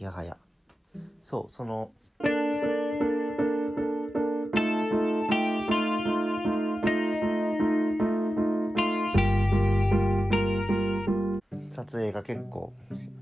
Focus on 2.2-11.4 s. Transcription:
<<
  \new Staff \with { instrumentName = "Clean electric guitar" } { \time 6/8 \key f \mixolydian \tempo 4. = 52 d'2~ d'8 r8 | a'4 g'8 f'4. | ees'2~ ees'8 f'8 | g'4. bes'4 r8 | }
  \new Staff \with { instrumentName = "Grand piano" } { \time 6/8 \key f \mixolydian <bes d' a'>8 <bes d' a'>8 <bes d' a'>8 <bes d' a'>8 <bes d' a'>8 <bes d' a'>8 | <a ees' f'>8 <a ees' f'>8 <a ees' f'>8 <a ees' f'>8 <a ees' f'>8 <a ees' f'>8 | <a ees' f'>8 <a ees' f'>8 <a ees' f'>8 <a ees' f'>8 <a ees' f'>8 <a ees' f'>8 | <g bes f'>8 <g bes f'>8 <g bes f'>8 <g bes f'>8 <g bes f'>8 <g bes f'>8 | }
  \new Staff \with { instrumentName = "Fingered electric bass" } { \clef bass \time 6/8 \key f \mixolydian r2. | r2. | r2. | g,,2. | }
>>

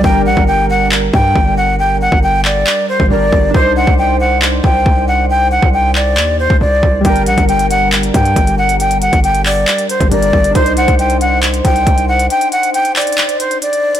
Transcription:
<<
  \new Staff \with { instrumentName = "Flute" } { \time 4/4 \key g \minor \tempo 4 = 137 g''8 fis''8 g''8 fis''8 r8 g''4 fis''8 | g''8 fis''8 g''8 d''4 c''8 d''4 | c''8 fis''8 g''8 fis''8 r8 g''4 fis''8 | g''8 fis''8 g''8 d''4 c''8 d''4 |
g''8 fis''8 g''8 fis''8 r8 g''4 fis''8 | g''8 fis''8 g''8 d''4 c''8 d''4 | c''8 fis''8 g''8 fis''8 r8 g''4 fis''8 | g''8 fis''8 g''8 d''4 c''8 d''4 | }
  \new Staff \with { instrumentName = "Synth keys" } { \time 4/4 \key g \minor <g d' bes'>1~ | <g d' bes'>2. <g d' bes'>4 | <d' ees' c''>1~ | <d' ees' c''>1 |
<g d' bes'>1~ | <g d' bes'>2. <g d' bes'>4 | <d' ees' c''>1~ | <d' ees' c''>1 | }
  \new Staff \with { instrumentName = "808-style bass" } { \clef bass \time 4/4 \key g \minor g,,8 bes,,16 g,,4.~ g,,16 g,8 g,,4~ | g,,8. g,,4~ g,,16 r8. g,,16 g,,8 g,,8 | c,8. c,4.~ c,16 c,8 c,4~ | c,8. c,4~ c,16 ees,8. c,16 c,8 c,8 |
g,,8 bes,,16 g,,4.~ g,,16 g,8 g,,4~ | g,,8. g,,4~ g,,16 r8. g,,16 g,,8 g,,8 | c,8. c,4.~ c,16 c,8 c,4 | r1 | }
  \new DrumStaff \with { instrumentName = "Drums" } \drummode { \time 4/4 bd8. bd16 r4 hc8 bd8 bd4 | r8. bd16 r8 hc8 hc8. bd16 r8 bd8 | bd8. bd16 r4 hc8 bd8 bd4 | r8. bd16 r8 hc8 hc8. bd16 r8 bd8 |
<hh bd>16 hh16 hh16 <hh bd>16 hh16 hh16 hh8 <hc hh>16 hh16 <hh bd>16 hh16 <hh bd>16 hh8 hh16 | hh16 hh16 hh16 <hh bd>16 hh16 hh16 <hc hho>8 <hc hh>16 hh16 hh16 <hh bd>16 hh16 hh16 bd16 hh16 | <hh bd>16 hh16 hh16 <hh bd>16 hh16 hh16 hh8 <hc hh>16 hh16 <hh bd>16 hh16 <hh bd>16 hh8 hh16 | hh16 hh16 hh16 hh16 hh16 hh16 <hc hh hho>32 hh32 hh32 hh32 <hc hh>16 hh16 hh16 hh16 hh16 hh8 hh16 | }
>>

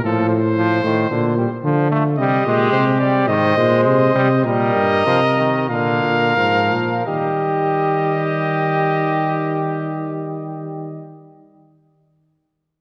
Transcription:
<<
  \new Staff \with { instrumentName = "Trumpet" } { \time 4/4 \key ees \major \tempo 4 = 93 a'8 c''2. r8 | ees''4 c''8 d''8 ees''4 ees''4 | ees''2 f''2 | ees''1~ |
ees''1 | }
  \new Staff \with { instrumentName = "Flugelhorn" } { \time 4/4 \key ees \major r1 | g'2 c''2 | bes'2 bes'2 | g'1~ |
g'1 | }
  \new Staff \with { instrumentName = "Trombone" } { \clef bass \time 4/4 \key ees \major f8 r8 f8 ees8 d8 g8 f8 a8 | g8 aes4 g8 ees8 aes4 g8 | g4 f8 ees8 d4 f4 | g1~ |
g1 | }
  \new Staff \with { instrumentName = "Tuba" } { \clef bass \time 4/4 \key ees \major a,4. a,8 bes,8 r8 d4 | c8 bes,8 c4 aes,8 bes,8 c8 c8 | bes,8 g,8 c4 bes,8 bes,8 aes,8 bes,8 | ees1~ |
ees1 | }
>>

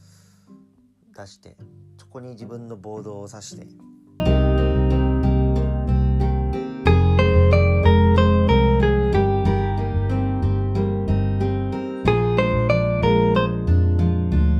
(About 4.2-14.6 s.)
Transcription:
<<
  \new Staff \with { instrumentName = "Clean electric guitar" } { \time 4/4 \key ees \major \tempo 4 = 92 ees'2~ ees'8 r4. | aes'8 c''8 d''8 bes'8 c''8 bes'8 aes'8 g'8~ | g'2~ g'8 r4. | aes'8 c''8 d''8 bes'8 c''8 r4. | }
  \new Staff \with { instrumentName = "Nylon-string guitar" } { \time 4/4 \key ees \major ees8 bes8 c'8 g'8 bes8 c'8 g'8 c'8 | ees8 aes8 c'8 aes'8 aes8 c'8 aes'8 ees8 | ees8 bes8 c'8 g'8 bes8 c'8 g'8 c'8 | f8 aes8 d'8 f'8 aes8 d'8 f'8 d'8 | }
  \new Staff \with { instrumentName = "Steel-string acoustic guitar" } { \time 4/4 \key ees \major <c g'>8 c'8 ees8 bes8 c8 c'8 ees8 g'8 | <f, aes'>8 c'8 ees8 aes8 f,8 c'8 ees8 g8 | <g bes'>8 ees'8 c'8 c'8 g8 ees'8 c'8 bes'8 | <bes, f'>8 d'8 f8 aes8 bes,8 d'8 f8 f'8 | }
  \new Staff \with { instrumentName = "Fingered electric bass" } { \clef bass \time 4/4 \key ees \major c,8. c,8. c,4 c,4 r8 | f,,8. f,,8. f,,4 c,4 g,,8 | g,,8. g,,8. g,,4 g,,4 r8 | bes,,8. bes,,8. bes,,4 f,4 d,8 | }
>>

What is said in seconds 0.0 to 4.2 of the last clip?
出してそこに自分のボードを挿して